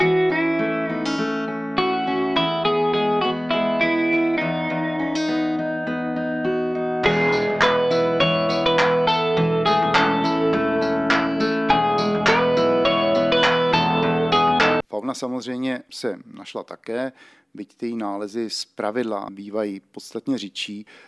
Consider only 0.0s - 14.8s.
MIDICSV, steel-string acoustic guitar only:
0, 0, Header, 1, 2, 480
1, 0, Start_track
1, 0, Key_signature, 4, "major"
1, 0, Tempo, 583658
1, 13, Time_signature, 4, 2, 24, 8
1, 12176, End_track
2, 0, Start_track
2, 0, Title_t, "Steel-string acoustic guitar"
2, 0, Program_c, 0, 25
2, 0, Note_on_c, 0, 64, 53
2, 5, Note_on_c, 0, 52, 73
2, 243, Note_on_c, 0, 61, 47
2, 486, Note_on_c, 0, 57, 51
2, 731, Note_off_c, 0, 61, 0
2, 737, Note_on_c, 0, 59, 50
2, 866, Note_off_c, 0, 59, 0
2, 866, Note_on_c, 0, 61, 43
2, 962, Note_off_c, 0, 57, 0
2, 972, Note_on_c, 0, 57, 54
2, 1205, Note_off_c, 0, 61, 0
2, 1215, Note_on_c, 0, 61, 50
2, 1458, Note_off_c, 0, 64, 0
2, 1461, Note_on_c, 0, 64, 53
2, 1694, Note_off_c, 0, 61, 0
2, 1704, Note_on_c, 0, 61, 53
2, 1938, Note_on_c, 0, 40, 70
2, 1991, Note_off_c, 0, 57, 0
2, 1995, Note_off_c, 0, 64, 0
2, 1996, Note_off_c, 0, 61, 0
2, 2179, Note_on_c, 0, 59, 48
2, 2420, Note_on_c, 0, 56, 53
2, 2663, Note_off_c, 0, 59, 0
2, 2666, Note_on_c, 0, 59, 52
2, 2884, Note_off_c, 0, 52, 0
2, 2896, Note_off_c, 0, 56, 0
2, 2906, Note_on_c, 0, 56, 52
2, 3143, Note_off_c, 0, 59, 0
2, 3146, Note_on_c, 0, 59, 52
2, 3394, Note_on_c, 0, 64, 53
2, 3618, Note_off_c, 0, 40, 0
2, 3628, Note_on_c, 0, 40, 71
2, 3679, Note_off_c, 0, 56, 0
2, 3683, Note_off_c, 0, 64, 0
2, 3856, Note_off_c, 0, 40, 0
2, 3866, Note_on_c, 0, 40, 69
2, 4104, Note_off_c, 0, 59, 0
2, 4107, Note_on_c, 0, 61, 48
2, 4237, Note_off_c, 0, 61, 0
2, 4237, Note_on_c, 0, 63, 39
2, 4344, Note_on_c, 0, 59, 52
2, 4584, Note_off_c, 0, 63, 0
2, 4594, Note_on_c, 0, 63, 50
2, 4822, Note_off_c, 0, 59, 0
2, 4825, Note_on_c, 0, 59, 53
2, 5058, Note_off_c, 0, 63, 0
2, 5068, Note_on_c, 0, 63, 48
2, 5300, Note_on_c, 0, 66, 52
2, 5541, Note_off_c, 0, 63, 0
2, 5551, Note_on_c, 0, 63, 51
2, 5777, Note_off_c, 0, 40, 0
2, 5787, Note_on_c, 0, 40, 85
2, 5836, Note_off_c, 0, 66, 0
2, 5842, Note_off_c, 0, 63, 0
2, 6027, Note_off_c, 0, 59, 0
2, 6030, Note_on_c, 0, 56, 57
2, 6261, Note_on_c, 0, 59, 59
2, 6501, Note_on_c, 0, 64, 68
2, 6749, Note_on_c, 0, 52, 73
2, 6972, Note_off_c, 0, 59, 0
2, 6982, Note_on_c, 0, 59, 65
2, 7226, Note_off_c, 0, 64, 0
2, 7229, Note_on_c, 0, 64, 62
2, 7466, Note_off_c, 0, 56, 0
2, 7700, Note_off_c, 0, 52, 0
2, 7703, Note_on_c, 0, 52, 84
2, 7704, Note_off_c, 0, 40, 0
2, 7755, Note_off_c, 0, 59, 0
2, 7952, Note_on_c, 0, 57, 59
2, 8195, Note_on_c, 0, 61, 61
2, 8417, Note_off_c, 0, 64, 0
2, 8420, Note_on_c, 0, 64, 64
2, 8654, Note_off_c, 0, 57, 0
2, 8664, Note_on_c, 0, 57, 72
2, 8882, Note_off_c, 0, 61, 0
2, 8892, Note_on_c, 0, 61, 62
2, 9131, Note_off_c, 0, 64, 0
2, 9135, Note_on_c, 0, 64, 65
2, 9365, Note_off_c, 0, 57, 0
2, 9375, Note_on_c, 0, 57, 68
2, 9622, Note_on_c, 0, 40, 85
2, 9667, Note_off_c, 0, 61, 0
2, 9669, Note_off_c, 0, 57, 0
2, 9669, Note_off_c, 0, 64, 0
2, 9854, Note_on_c, 0, 56, 59
2, 10093, Note_on_c, 0, 59, 65
2, 10338, Note_on_c, 0, 64, 72
2, 10563, Note_off_c, 0, 52, 0
2, 10567, Note_on_c, 0, 52, 68
2, 10813, Note_off_c, 0, 59, 0
2, 10816, Note_on_c, 0, 59, 60
2, 11052, Note_off_c, 0, 64, 0
2, 11062, Note_on_c, 0, 64, 64
2, 11282, Note_off_c, 0, 40, 0
2, 11292, Note_on_c, 0, 40, 87
2, 11342, Note_off_c, 0, 52, 0
2, 11345, Note_off_c, 0, 56, 0
2, 11350, Note_off_c, 0, 64, 0
2, 11527, Note_off_c, 0, 40, 0
2, 11536, Note_on_c, 0, 40, 84
2, 11775, Note_off_c, 0, 59, 0
2, 11775, Note_on_c, 0, 59, 58
2, 12022, Note_on_c, 0, 63, 66
2, 12176, Note_off_c, 0, 40, 0
2, 12176, Note_off_c, 0, 59, 0
2, 12176, Note_off_c, 0, 63, 0
2, 12176, End_track
0, 0, End_of_file